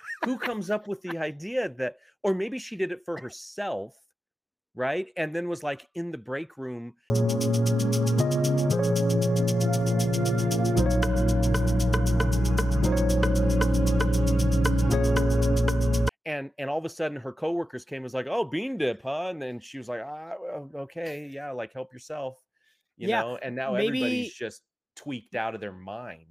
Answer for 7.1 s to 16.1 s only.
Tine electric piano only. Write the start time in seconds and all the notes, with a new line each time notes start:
Already playing: A#2 A#3 G#4 C#5
8.18 C#3 B3 F4 D#5
8.69 A#2 F3 G#4 C5
8.79 C#5
10.76 A#2 F#3 D#4 C5
10.86 C#5
12.82 A#2 F#3 D#4 C5
12.92 C#5
14.89 A#2 A#3 G#4 C#5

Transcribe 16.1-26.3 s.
and and all of a sudden her coworkers came and was like, "Oh, bean dip, huh?" And then she was like, "Ah, okay, yeah, like help yourself." You Yeah, know, and now maybe- everybody's just tweaked out of their mind.